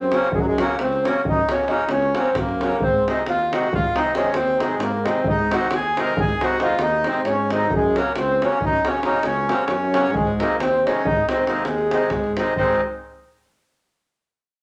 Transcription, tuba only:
0.00 0.15 F#2 loud
0.34 0.61 F#2 loud
0.80 1.08 C#2 loud
1.27 1.40 F#2 loud
1.88 2.15 C#2 loud
2.33 2.81 F#2 loud
2.79 3.07 G#2 loud
3.25 3.53 D#2 medium
3.72 3.86 G#2 medium
4.32 4.60 D#2 loud
4.78 5.06 G#2 loud
5.25 5.52 G#2 loud
5.70 5.98 D#2 loud
6.17 6.31 G#2 loud
6.78 7.06 D#2 loud
7.23 7.71 G#2 loud
7.70 7.97 F#2 loud
8.16 8.44 C#2 loud
8.62 8.76 F#2 loud
9.23 9.50 C#2 loud
9.68 10.14 F#2 loud
10.13 10.41 G#2 loud
10.58 10.86 D#2 loud
11.05 11.19 G#2 loud
11.66 11.93 D#2 loud
12.12 12.40 G#2 medium
12.58 12.82 G#1 loud

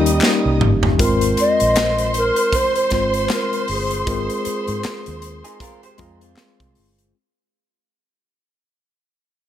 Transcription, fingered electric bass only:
0.00 0.19 D#2 loud
0.46 0.60 C2 medium
0.62 0.96 G1 medium
1.00 1.34 G#1 loud
1.62 2.30 A#1 medium
2.92 3.26 G#1 loud
3.69 4.03 G1 medium
4.07 4.27 G#1 loud
4.47 muted fingered electric bass stroke soft
4.68 4.83 G#2 loud
4.85 muted fingered electric bass stroke soft
5.08 5.42 D#2 loud
5.99 6.34 F2 medium
6.61 6.75 C2 medium
6.78 7.12 G1 medium

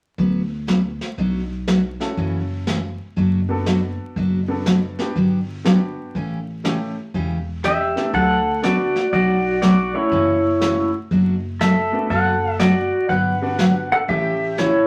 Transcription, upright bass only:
0.18 0.98 D2 medium
1.18 1.98 B1 medium
2.17 2.97 F#1 medium
3.17 3.96 F#1 medium
4.16 4.96 F#1 medium
5.16 5.95 G1 medium
6.15 6.94 A1 medium
7.14 7.94 E1 medium
8.13 8.93 D2 medium
9.13 9.92 B1 loud
10.12 10.91 F#1 medium
11.11 11.90 F#1 medium
12.10 12.90 F#1 medium
13.09 13.89 G1 medium
14.08 14.86 A1 loud

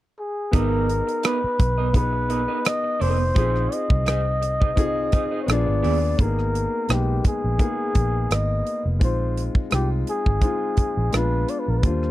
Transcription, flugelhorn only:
0.19 0.56 G#4 medium
0.55 1.26 A#4 medium
1.24 1.95 B4 medium
1.96 2.68 B4 loud
2.67 3.03 D#5 medium
3.01 3.75 C5 loud
3.73 5.41 D#5 medium
5.42 5.51 C#5 medium
5.50 6.22 D5 medium
6.20 6.93 A#4 medium
6.92 7.26 G4 medium
7.28 8.34 G#4 medium
8.32 8.87 D#5 medium
9.04 9.44 C5 medium
9.74 9.89 G4 medium
10.09 11.17 G#4 medium
11.15 11.51 B4 medium
11.50 11.61 D5 medium
11.59 11.71 B4 medium
11.70 11.79 A#4 medium
11.78 11.87 B4 medium
11.86 12.10 C5 medium

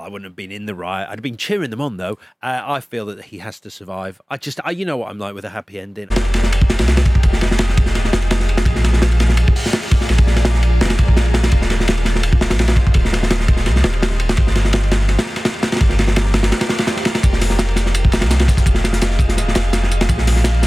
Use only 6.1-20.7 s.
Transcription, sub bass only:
6.10 6.81 F1 loud
6.79 7.04 C2 loud
7.23 7.96 F1 loud
7.95 8.11 D#1 medium
8.13 8.65 F1 loud
8.66 9.45 A#1 loud
10.09 10.80 A#1 loud
10.81 10.97 F1 medium
10.99 11.51 A#1 medium
11.52 12.52 D#1 loud
12.51 12.76 A#1 loud
12.95 13.68 D#1 loud
13.67 13.83 C2 medium
13.84 14.37 D#1 medium
14.38 15.17 G1 loud
15.81 16.52 G1 loud
17.23 18.24 F1 loud
18.22 18.47 C2 loud
18.66 19.39 F1 loud
19.38 19.54 D#1 medium
19.56 20.08 F1 loud
20.09 20.66 A#1 loud

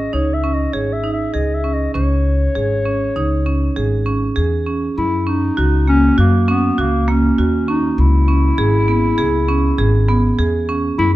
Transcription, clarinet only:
0.00 0.15 D#5 medium
0.13 0.35 C#5 medium
0.34 0.55 E5 medium
0.54 0.75 D#5 medium
0.73 0.94 C#5 medium
0.93 1.13 E5 medium
1.13 1.35 E5 medium
1.33 1.56 D#5 medium
1.54 1.75 E5 medium
1.73 1.94 D#5 medium
1.94 4.32 C#5 medium
4.98 5.30 E4 loud
5.29 5.88 D#4 loud
5.88 6.16 C#4 loud
6.20 6.47 A#3 medium
6.50 6.82 B3 medium
6.80 7.11 A#3 loud
7.10 7.69 C#4 medium
7.70 8.01 D#4 loud
8.00 10.40 E4 loud
10.98 11.12 E4 loud

